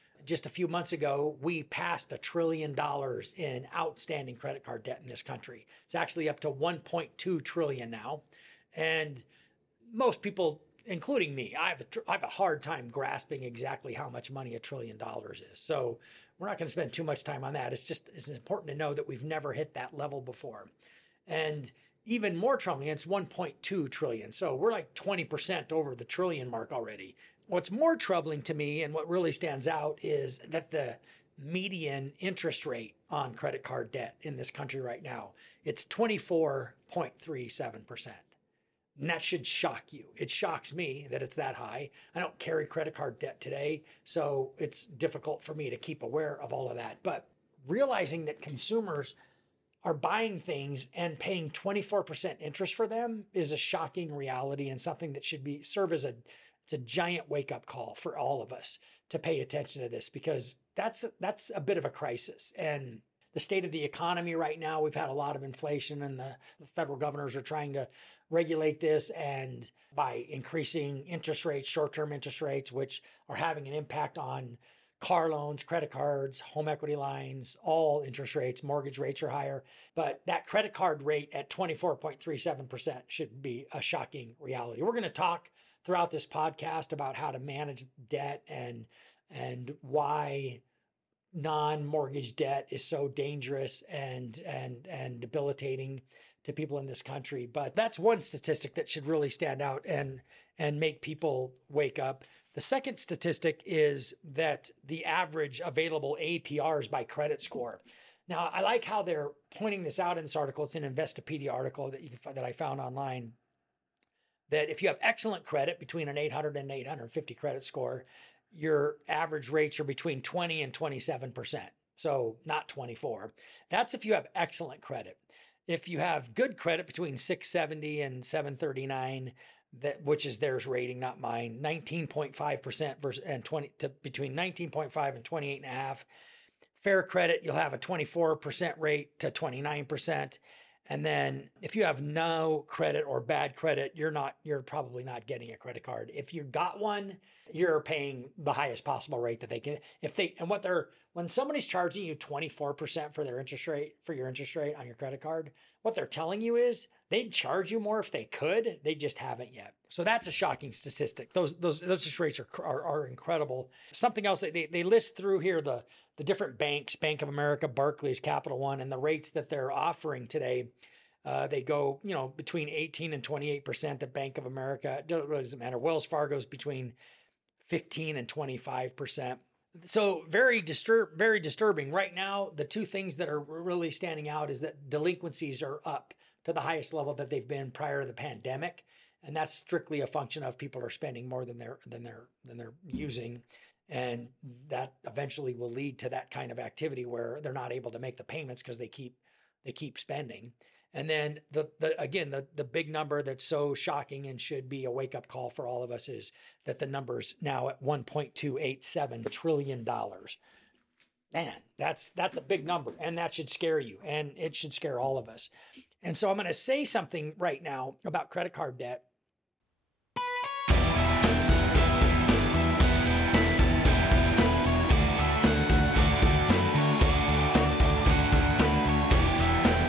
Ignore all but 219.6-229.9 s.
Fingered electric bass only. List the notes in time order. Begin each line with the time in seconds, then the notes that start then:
220.70 E1
220.96 E1
221.22 E1
221.49 E1
221.76 E1
222.02 E1
222.27 G1
222.54 E2
222.81 E1
223.06 E1
223.33 E1
223.59 E1
223.85 E1
224.12 E1
224.39 E1
224.65 E1
224.91 D2
225.18 D2
225.44 D2
225.69 D2
225.96 D2
226.23 D2
226.48 F#2
226.75 D3
227.02 D2
227.28 D2
227.55 D2
227.80 D2
228.06 D2
228.32 D2
228.59 D2
228.86 D2
229.11 E1
229.38 E1
229.64 E1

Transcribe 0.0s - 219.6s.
just a few months ago, we passed a trillion dollars in outstanding credit card debt in this country. It's actually up to 1.2 trillion now. And most people, including me, I have, a, I have a hard time grasping exactly how much money a trillion dollars is. So we're not going to spend too much time on that. It's just it's important to know that we've never hit that level before. And even more troubling, it's 1.2 trillion. So we're like 20% over the trillion mark already. What's more troubling to me and what really stands out is that the median interest rate on credit card debt in this country right now, it's 24.37%. And that should shock you. It shocks me that it's that high. I don't carry credit card debt today, so it's difficult for me to keep aware of all of that. But realizing that consumers are buying things and paying 24% interest for them is a shocking reality and something that should be serve as a it's a giant wake up call for all of us to pay attention to this because that's that's a bit of a crisis. And the state of the economy right now we've had a lot of inflation and the, federal governors are trying to regulate this and by increasing interest rates short-term interest rates which are having an impact on car loans, credit cards, home equity lines, all interest rates, mortgage rates are higher. But that credit card rate at 24.37% should be a shocking reality. We're going to talk throughout this podcast about how to manage debt and and why non-mortgage debt is so dangerous and and and debilitating to people in this country. But that's one statistic that should really stand out and and make people wake up. The second statistic is that the average available APRs by credit score. Now i like how they're pointing this out in this article. It's an investopedia article that you can that i found online that if you have excellent credit between an 800 and 850 credit score your average rates are between 20 and 27%. So not 24. That's if you have excellent credit. If you have good credit between 670 and 739, that which is theirs rating, not mine, 19.5% versus and 20 to between 19.5 and 28 and a half. Fair credit, you'll have a 24% rate to 29%. And then if you have no credit or bad credit, you're not you're probably not getting a credit card. If you got one, you're paying the highest possible rate that they can. If they and what they're when somebody's charging you 24% for their interest rate for your interest rate on your credit card, what they're telling you is they'd charge you more if they could. They just haven't yet. So that's a shocking statistic. Those those those rates are, are, are incredible. Something else they, they list through here the the different banks, Bank of America, Barclays, Capital One, and the rates that they're offering today. Uh, they go, you know, between 18 and 28 percent at Bank of America. It doesn't matter. Wells Fargo's between 15 and 25 percent. So very disturb, very disturbing. Right now, the two things that are really standing out is that delinquencies are up to the highest level that they've been prior to the pandemic, and that's strictly a function of people are spending more than they're than they're than they're using, and that eventually will lead to that kind of activity where they're not able to make the payments because they keep they keep spending. And then the, the again the the big number that's so shocking and should be a wake up call for all of us is that the number's now at 1.287 trillion dollars. Man, that's that's a big number, and that should scare you, and it should scare all of us. And so I'm going to say something right now about credit card debt